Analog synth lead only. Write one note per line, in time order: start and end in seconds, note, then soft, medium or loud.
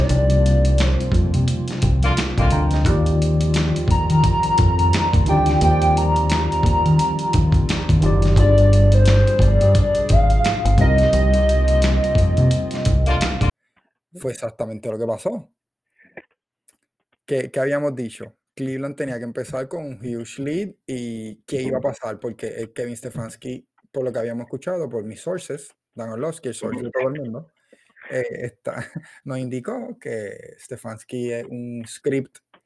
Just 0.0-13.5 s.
0.00 0.87 D5 medium
0.87 1.30 C5 medium
3.91 5.23 A#5 loud
5.29 5.60 G5 medium
5.63 5.99 G5 loud
5.98 8.03 A#5 loud
8.39 8.96 D5 loud
8.94 9.44 C5 medium
9.42 10.13 D5 loud
10.11 10.79 F5 loud
10.81 13.17 D#5 loud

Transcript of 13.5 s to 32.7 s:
fue exactamente lo que pasó. ¿Qué, habíamos dicho? Cleveland tenía que empezar con un huge lead y qué iba a pasar, porque Kevin Stefanski por lo que habíamos escuchado, por mis sources, Dan Orlovsky, el source de todo el mundo, eh, está, nos indicó que Stefanski es un script